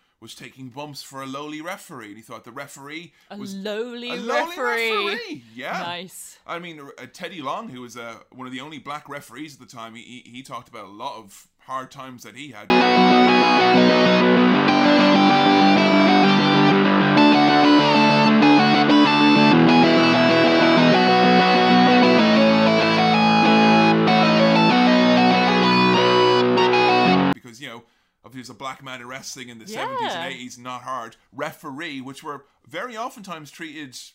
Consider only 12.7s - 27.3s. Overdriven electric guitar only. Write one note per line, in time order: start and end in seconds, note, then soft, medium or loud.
12.70 12.81 B3 loud
12.80 12.96 B2 medium
12.80 12.96 F#3 medium
12.80 12.96 B3 loud
12.96 13.10 B2 medium
12.96 13.10 F#3 loud
12.96 13.12 B3 medium
13.11 13.27 B2 loud
13.11 13.26 F#3 loud
13.11 13.26 B3 loud
13.27 13.40 B2 medium
13.27 13.41 F#3 medium
13.27 13.43 B3 loud
13.42 13.58 B2 loud
13.42 13.57 F#3 loud
13.42 13.57 B3 loud
13.58 13.73 B2 medium
13.58 13.73 F#3 medium
13.58 13.75 B3 medium
13.74 13.90 B2 medium
13.74 13.89 F#3 medium
13.74 13.89 B3 medium
13.89 14.04 B2 medium
13.89 14.04 F#3 loud
13.89 14.05 B3 loud
14.05 14.21 B2 medium
14.05 14.20 F#3 medium
14.05 14.20 B3 medium
14.21 14.35 B2 medium
14.21 14.35 F#3 medium
14.21 14.37 B3 loud
14.36 14.50 B2 loud
14.36 14.51 F#3 loud
14.36 17.17 B3 loud
14.52 14.68 G2 loud
14.52 14.67 D3 loud
14.52 14.67 G3 loud
14.67 14.82 G2 medium
14.67 14.81 D3 loud
14.67 14.83 G3 loud
14.82 14.99 G2 medium
14.82 14.97 D3 medium
14.82 14.98 G3 medium
14.98 15.14 G2 medium
14.98 15.13 D3 medium
14.98 15.15 G3 medium
15.14 15.29 G2 loud
15.14 15.29 D3 loud
15.14 15.28 G3 loud
15.29 15.44 G2 medium
15.29 15.45 D3 medium
15.29 15.45 G3 loud
15.45 15.61 G2 medium
15.45 15.61 D3 loud
15.45 15.60 G3 loud
15.61 15.75 G2 medium
15.61 15.75 D3 loud
15.61 15.76 G3 loud
15.76 15.91 G2 medium
15.76 15.90 D3 medium
15.76 15.90 G3 loud
15.91 16.06 G2 medium
15.91 16.06 D3 loud
15.91 16.06 G3 loud
16.07 16.22 G2 medium
16.07 16.23 D3 medium
16.07 16.21 G3 loud
16.23 16.38 G2 medium
16.23 16.39 D3 medium
16.23 16.39 G3 loud
16.39 16.54 G2 medium
16.39 16.53 D3 loud
16.39 16.53 G3 loud
16.54 16.69 G2 medium
16.54 16.70 D3 medium
16.54 16.70 G3 medium
16.70 16.85 G2 medium
16.70 16.84 D3 medium
16.70 16.83 G3 loud
16.84 16.99 G2 medium
16.84 17.00 D3 loud
16.84 17.00 G3 loud
17.00 17.15 G2 medium
17.00 17.15 D3 medium
17.00 17.16 G3 loud
17.16 17.34 D3 medium
17.16 17.34 A3 loud
17.16 17.33 D4 loud
17.33 17.48 D3 medium
17.33 17.49 A3 medium
17.33 17.49 D4 loud
17.49 17.64 D3 medium
17.49 17.63 A3 medium
17.49 17.62 D4 medium
17.63 17.77 D3 medium
17.63 17.78 A3 loud
17.63 17.78 D4 loud
17.79 17.95 D3 medium
17.79 17.94 A3 medium
17.79 17.94 D4 medium
17.95 18.08 D3 medium
17.95 18.09 A3 medium
17.95 18.10 D4 loud
18.10 18.26 D3 loud
18.10 18.26 A3 loud
18.10 18.25 D4 loud
18.26 18.41 D3 medium
18.26 18.41 A3 medium
18.26 18.42 D4 medium
18.42 18.58 D3 loud
18.42 18.58 A3 loud
18.42 18.57 D4 loud
18.58 18.73 D3 medium
18.58 18.74 A3 medium
18.58 18.74 D4 loud
18.74 18.89 D3 medium
18.74 18.89 A3 medium
18.74 18.88 D4 medium
18.89 19.03 D3 medium
18.89 19.04 A3 loud
18.89 19.04 D4 loud
19.04 19.20 D3 medium
19.04 19.20 A3 medium
19.04 19.19 D4 loud
19.21 19.35 D3 medium
19.21 19.35 A3 medium
19.21 19.36 D4 medium
19.36 19.50 D3 loud
19.36 19.51 A3 loud
19.36 19.51 D4 loud
19.51 19.67 E2 loud
19.51 19.66 B2 loud
19.51 19.66 E3 loud
19.67 19.81 E2 medium
19.67 19.82 B2 loud
19.67 19.82 E3 loud
19.82 19.98 E2 loud
19.82 19.97 B2 medium
19.82 19.96 E3 loud
19.97 20.12 E2 medium
19.97 20.12 B2 medium
19.97 20.13 E3 medium
20.13 20.29 E2 medium
20.13 20.28 B2 loud
20.13 20.27 E3 loud
20.28 20.42 E2 medium
20.28 20.43 B2 medium
20.28 20.43 E3 medium
20.43 20.60 E2 loud
20.43 20.59 B2 loud
20.43 20.59 E3 loud
20.60 20.75 E2 medium
20.60 20.76 B2 loud
20.60 20.76 E3 loud
20.76 20.91 E2 medium
20.76 20.90 B2 loud
20.76 20.92 E3 medium
20.91 21.08 B2 loud
20.91 21.07 F#3 loud
20.91 21.07 B3 loud
21.08 21.22 B2 medium
21.08 21.24 F#3 medium
21.08 21.24 B3 medium
21.23 21.40 B2 medium
21.23 21.39 F#3 medium
21.23 21.39 B3 medium
21.40 21.54 B2 medium
21.40 21.54 F#3 loud
21.40 21.55 B3 loud
21.55 21.70 B2 medium
21.55 21.69 F#3 medium
21.55 21.69 B3 medium
21.70 21.85 B2 medium
21.70 21.86 F#3 loud
21.70 21.87 B3 loud
21.86 22.02 B2 medium
21.86 22.02 F#3 loud
21.86 22.01 B3 loud
22.02 22.17 B2 medium
22.02 22.17 F#3 medium
22.02 22.17 B3 loud
22.17 22.78 A2 medium
22.17 22.80 E3 loud
22.17 22.81 A3 loud
22.79 23.42 A2 medium
22.79 23.43 E3 medium
22.79 23.44 A3 medium
23.43 24.05 A2 medium
23.43 24.07 E3 loud
23.43 24.07 A3 loud
24.06 24.69 A2 medium
24.06 24.69 E3 medium
24.06 24.70 A3 medium
24.69 25.31 B2 loud
24.69 25.34 F#3 loud
24.69 25.33 B3 loud
25.32 25.94 B2 medium
25.32 25.97 F#3 medium
25.32 25.96 B3 medium
25.95 26.56 B2 loud
25.95 26.58 F#3 loud
25.95 26.58 B3 medium
26.57 27.04 B2 medium
26.57 27.08 F#3 medium
26.57 27.05 B3 medium
27.05 27.33 F#2 medium
27.05 27.33 C#3 medium
27.05 27.33 F#3 loud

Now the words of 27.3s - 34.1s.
because you know. If he was a black man in wrestling in the Yeah. 70s and 80s, not hard. Referee, which were very oftentimes treated